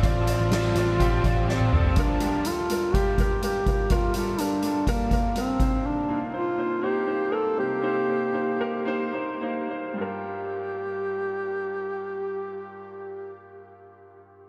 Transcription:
<<
  \new Staff \with { instrumentName = "Duduk" } { \time 4/4 \key g \minor \tempo 4 = 122 f'2. c'4 | d'4 f'4 g'4 g'4 | f'8 f'8 d'4 bes4 c'4 | d'4 f'4 g'4 a'8 g'8~ |
g'2. r4 | g'1~ | g'1 | }
  \new Staff \with { instrumentName = "Upright piano" } { \time 4/4 \key g \minor <c' f' d''>8 <c' f' d''>8 <c' f' d''>8 <c' f' d''>8 <c' f' g'>8 <c' f' d''>8 <c' f' d''>8 <c' f' a'>8 | <g f' bes'>8 <g f' g'>8 <g f' a'>8 <g f' bes'>8 <g f' g'>8 <g f' bes'>8 <g f' bes'>8 <g f' bes'>8 | <g f' bes'>8 <g f' a'>8 <g f' bes'>8 <g f' a'>8 <g f' bes'>8 <g f' bes'>8 <g f' bes'>8 <bes ees' c''>8~ | <bes ees' c''>8 <bes ees' f'>8 <bes ees' c''>8 <bes ees' c''>8 <bes ees' c''>8 <bes ees' c''>8 <bes ees' bes'>8 <bes ees' c''>8 |
<bes ees' c''>8 <bes ees' c''>8 <bes ees' c''>8 <bes ees' bes'>8 <bes ees' c''>8 <bes ees' c''>8 <bes ees' c''>8 <bes ees' c''>8 | <g f' bes'>1~ | <g f' bes'>1 | }
  \new Staff \with { instrumentName = "Upright piano" } { \clef bass \time 4/4 \key g \minor a,4 r2. | <g,, g,>1 | <g,, g,>2.~ <g,, g,>8 <c, c>8~ | <c, c>2.~ <c, c>8 <c, c>8~ |
<c, c>2.~ <c, c>8 r8 | g,1~ | g,1 | }
  \new Staff \with { instrumentName = "Overdriven electric guitar" } { \time 4/4 \key g \minor <a, d f c' d' a'>4 <f c' d' a'>8 <f c' d' a'>8 <a, d f c' d' a'>4 <f c' d' a'>4 | r1 | r1 | r1 |
r1 | r1 | r1 | }
  \new Staff \with { instrumentName = "Picked electric bass" } { \clef bass \time 4/4 \key g \minor a,,8. a,,8. a,,4 a,,4 f,,8 | r1 | r1 | r1 |
r1 | r1 | r1 | }
  \new DrumStaff \with { instrumentName = "Drums" } \drummode { \time 4/4 <hh bd>8 hh8 <hh sn>8 <hh sn>8 <hh bd>8 <hh bd>8 sn16 tommh16 toml16 tomfh16 | <hh bd>8 hh8 hh8 hh8 <hh bd>8 <hh bd>8 hh8 <hh bd>8 | <hh bd>8 hh8 hh8 hh8 <hh bd>8 <hh bd>8 hh8 <hh bd>8 | r4 r4 r4 r4 |
r4 r4 r4 r4 | r4 r4 r4 r4 | r4 r4 r4 r4 | }
>>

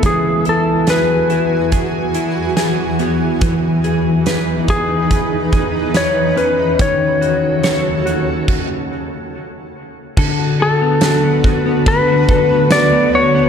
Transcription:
<<
  \new Staff \with { instrumentName = "Electric slide guitar" } { \time 4/4 \key cis \minor \tempo 4 = 71 gis'8 a'8 b'4 r2 | r4. gis'4. cis''8 b'8 | cis''2 r2 | \key d \lydian r8 a'4. b'4 d''8 cis''8 | }
  \new Staff \with { instrumentName = "Clean electric guitar" } { \time 4/4 \key cis \minor e8 e'8 gis'8 e'8 gis'8 e'8 gis'8 b8 | e8 gis'8 b'8 gis'8 b'8 gis'8 b'8 cis'8 | dis8 fis'8 cis''8 fis'8 r2 | \key d \lydian <d a'>16 fis'16 a'16 b16 fis'16 b16 fis'16 b16 <d a'>16 fis'16 a'16 b16 fis'16 b16 fis'16 b16 | }
  \new Staff \with { instrumentName = "Ambient pad" } { \time 4/4 \key cis \minor << { <fis' gis''>1 | <dis' b'>1 | <fis' a'>2 r2 | \key d \lydian <fis' b'>1 | } \\ { <e, e>1~ | <e, e>1 | <dis, cis>2 r2 | <d, d>1 | } >> }
  \new DrumStaff \with { instrumentName = "Drums" } \drummode { \time 4/4 <hh bd>8 hh8 <hh sn>8 hh8 <hh bd>8 hh8 <hh sn>8 hh8 | <hh bd>8 hh8 <hh sn>8 <hh bd>8 <hh bd>8 <hh bd>8 <hh sn>8 hh8 | <hh bd>8 hh8 <hh sn>8 hh8 <cymc bd>4 r4 | <cymc bd>4 <cymr sn tamb>8 bd8 <bd cymr>8 bd8 <cymr sn tamb>4 | }
>>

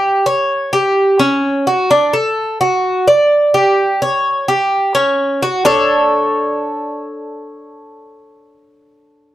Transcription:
\new Staff \with { instrumentName = "Cuban tres" } { \time 4/4 \key d \major \tempo 4 = 128 g'8 cis''4 g'4 cis'4 fis'8 | d'8 a'4 fis'4 d''4 g'8~ | g'8 cis''4 g'4 cis'4 fis'8 | <d' a' cis''>1~ |
<d' a' cis''>1 | }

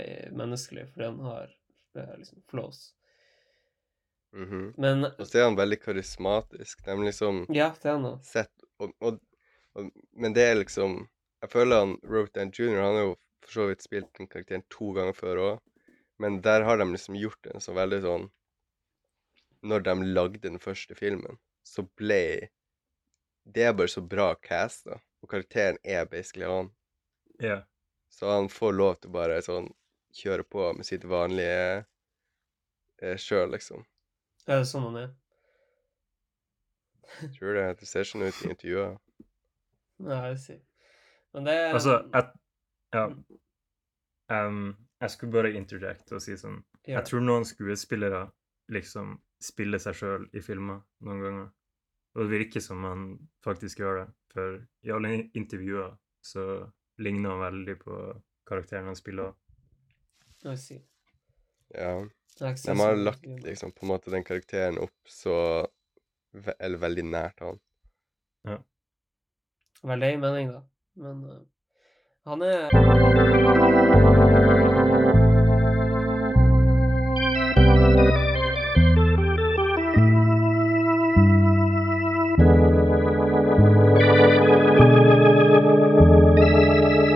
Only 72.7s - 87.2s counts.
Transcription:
<<
  \new Staff \with { instrumentName = "Tonewheel organ" } { \time 12/8 \key a \minor \tempo 4. = 50 a'16 c''16 a'16 g'16 e'8 a2. r4 g''16 e''16 | g''16 e''16 dis''16 d''16 c''16 d''16 c''16 a'16 g'16 a'16 g'16 e'16 <dis' e'>2. | r2 <b' cis'' d''>8 <b gis'>8 <g' gis'>4 r4 <dis'' e''>8 e''8 | }
  \new Staff \with { instrumentName = "Tonewheel organ" } { \clef bass \time 12/8 \key a \minor <g b c'>2~ <g b c'>8 <c g b>8 r2. | <c g b>8 r1 r4. | <d gis b>1. | }
  \new Staff \with { instrumentName = "Fingered electric bass" } { \clef bass \time 12/8 \key a \minor a,,4. g,,4. a,,4. b,,4. | c,4. e,4. a,4. g,4. | e,4. gis,4. b,4. e,4. | }
>>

